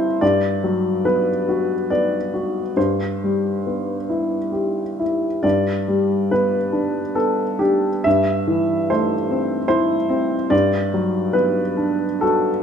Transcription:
Already playing: G2 A3 C4 E4 C5
0.21 G2 D5
0.64 F#3
1.05 B3 B4
1.49 F#4
1.90 B3 D5
2.34 F#4
2.77 G2 C5
3.24 G3
3.67 B3
4.09 E4
4.52 G4
4.99 E4
5.43 G2 D5
5.88 G3
6.31 B3 B4
6.72 D4
7.15 B3 A4
7.59 D4 G4
8.04 G2 E5
8.47 E3
8.90 A3 C5
9.31 C4
9.68 E4 C5
10.09 C4
10.50 G2 D5
10.94 F#3
11.33 B3 B4
11.77 D4
12.21 F#4 A4

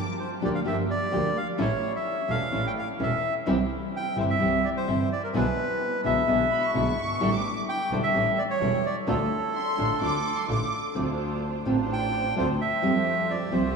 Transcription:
0.20 C5
0.41 D2 D3 F3 A#3 D4 F4 G4 D5
0.55 F5
0.64 G1 D3 F3 A#3 D4 F4 G4 E5
0.90 D5
1.11 D2 D3 F3 A#3 D4 F4 G4
1.37 F5
1.58 A1 E3 A3 C#4 E4 A4 C#5
1.96 E5
2.28 E1 E3 A3 C#4 E4 A4 F5
2.51 A1 E3 A3 C#4 E4 A4
2.67 G5
2.79 F5
2.99 E1 E3 A3 C#4 E4 A4
3.03 E5
3.46 C2 C3 E3 G3 C4 E4 G4
3.97 G5
4.16 G1 C3 E3 G3 C4 E4 G4
4.20 C5
4.30 E5
4.39 C2 C3 E3 G3 C4 E4 G4
4.64 D5
4.77 C5
4.87 G1 C3 E3 G3 C4 E4 G4
5.12 D5
5.24 A#4
5.33 B1 B2 D3 G#3 B3 D4 E4 G#4 B4
6.04 B1 B2 D3 G#3 B3 D4 E4 G#4 E5
6.27 B1 B2 D3 G#3 B3 D4 E4 G#4
6.50 B5
6.63 C#6
6.74 B1 B2 D3 G#3 B3 D4 E4 G#4
6.98 G1
7.20 A1 D3 G3 D4 E4 G4 A4
7.33 D6
7.69 G5
7.90 E1 D3 G3 D4 E4 G4 A4 C5
8.03 E5
8.14 A1 E3 G3 C#4 E4 G4 A4
8.38 D5
8.50 C#5
8.61 E1 E3 G3 C#4 E4 G4 A4
8.86 D5
9.07 D2 D3 A3 D4 F4 A4
9.54 C6
9.77 A1 D3 A3 D4 F4 A4
10.01 D2 D3 A3 D4 F4 A4 D6
10.37 C6
10.48 A1 D3 A3 D4 F4 A4 D6
10.95 D2 D3 A3 C4 D4 F4 C5
11.65 A1 D3 A3 C4 D4 F4 C5
11.93 G5
12.35 D2 D3 A3 C4 D4 F4 C5
12.61 E5
12.82 F2 F3 G3 A3 C4 F4 G4
13.30 D5
13.51 C2 F3 G3 A3 C4 F4 G4 C5

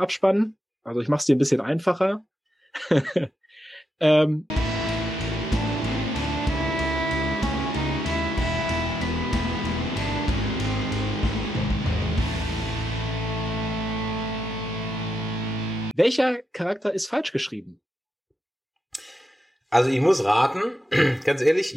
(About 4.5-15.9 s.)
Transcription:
4.55 A1 A2 E3 A3 C4 E4, kick, crash
4.87 A1 A2 E3 A3 C4 E4, ride
5.20 A1, ride
5.51 A1 A2 E3 A3 C4 D4 E4, kick, snare, ride
5.83 A1 A2 E3 A3 C4 E4, ride
6.14 D2 A2 E3 A3 C4 D4 E4, ride
6.46 C#2 C#3 G#3 C#4 E4, kick, ride
6.77 C#2 C#3 G#3 C#4 E4, ride
7.11 C#2, ride
7.42 C#2 C#3 G#3 C#4 E4, kick, snare, ride
7.74 C#2 C#3 G#3 C#4 D#4 E4, ride
8.04 D#2 C#3 G#3 C#4 E4, ride
8.37 E1 E2 B2 E3 G#3 B3 E4, kick, crash
8.67 E1 E2 B2 E3 G#3 B3 E4, ride
9.01 E1 B3, ride
9.32 E1 E2 B2 E3 G#3 B3 E4, kick, snare, ride
9.64 E1 E2 B2 E3 G#3 B3 E4, ride
9.79 C4
9.95 G1 E2 B2 E3 G#3 B3 D4 E4, ride
10.26 G#1 G#2 D#3 G#3 C4 D#4, kick, ride
10.59 G#1 G#2 D#3 G#3 C4 D#4, ride
10.92 G#1, ride
11.22 G#1 G#2 D#3 G#3 C4 D#4, kick, snare
11.54 G#1 G#2 D#3 G#3 C4 D#4, mid tom
11.70 kick
11.86 G#1 G#2 D#3 G#3 C4 D#4, floor tom
12.02 floor tom
12.17 A1 A2 E3 A3 C4 E4 A4, kick, open hi-hat

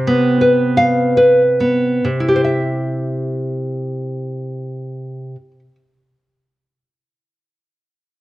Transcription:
Already playing: C3
0.07 B3
0.41 B4
0.77 F5
1.17 B4
1.60 B3
2.05 C3
2.20 E4
2.28 G4
2.36 C5
2.44 E5

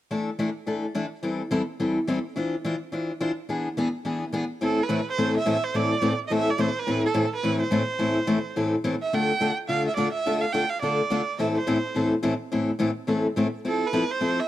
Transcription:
0.11 E3 A3 D4 E4 A4
0.39 E3 A3 D4 E4 A4
0.66 E3 A3 D4 E4 A4
0.95 E3 A3 D4 E4 A4
1.23 E3 G3 C4 E4 A4
1.51 E3 G3 C4 E4 A4
1.80 E3 G3 C4 E4 A4
2.07 E3 G3 C4 E4 A4
2.36 E3 D4 F4 C5
2.65 E3 D4 F4 C5
2.92 E3 D4 F4 C5
3.20 E3 D4 F4 C5
3.49 E3 B3 D4 G#4
3.77 E3 B3 D4 G#4
4.05 E3 B3 D4 G#4
4.32 E3 B3 D4 G#4
4.61 A2 E3 A3 C4 E4 A4
4.83 B4
4.89 A2 E3 A3 C4 E4 A4
5.10 C5
5.18 A2 E3 A3 C4 E4 A4
5.37 E5
5.45 A2 E3 A3 C4 E4 A4
5.64 C5
5.74 A2 E3 A3 C4 E4 A4 D5
6.02 A2 E3 A3 C4 E4 A4
6.28 A2 E3 A3 C4 E4 A4 D#5
6.32 E5
6.50 D5
6.58 A2 E3 A3 C4 E4 A4 C5
6.79 B4
6.87 A2 E3 A3 C4 E4 A4
7.06 A4
7.14 A2 E3 A3 C4 E4 A4
7.35 B4
7.43 A2 E3 A3 C4 E4 A4
7.61 C5
7.71 A2 E3 A3 C4 E4 A4
7.99 A2 E3 A3 C4 E4 A4
8.27 A2 E3 A3 C4 E4 A4
8.56 A2 E3 A3 C4 E4 A4
8.84 A2 E3 A3 C4 E4 A4
9.02 E5
9.13 D3 A3 D4 F4 A4 G5
9.41 D3 A3 D4 F4 A4
9.69 D3 A3 D4 F4 A4 F5
9.87 E5
9.96 D3 A3 D4 F4 A4 D5
10.12 E5
10.26 D3 A3 D4 F4 A4
10.41 F5
10.52 D3 A3 D4 F4 A4 G5
10.70 F5
10.82 D3 A3 D4 F4 A4 D5
11.10 D3 A3 D4 F4 A4
11.39 A2 E3 A3 C4 E4 A4 E5
11.56 C5
11.67 A2 E3 A3 C4 E4 A4
11.95 A2 E3 A3 C4 E4 A4
12.23 A2 E3 A3 C4 E4 A4
12.52 A2 E3 A3 C4 E4 A4
12.79 A2 E3 A3 C4 E4 A4
13.07 A2 E3 A3 C4 E4 A4
13.36 A2 E3 A3 C4 E4 A4
13.65 F3 C4 E4 A4
13.87 B4
13.93 F3 C4 E4 A4
14.11 C5
14.21 F3 C4 E4 A4
14.40 E5

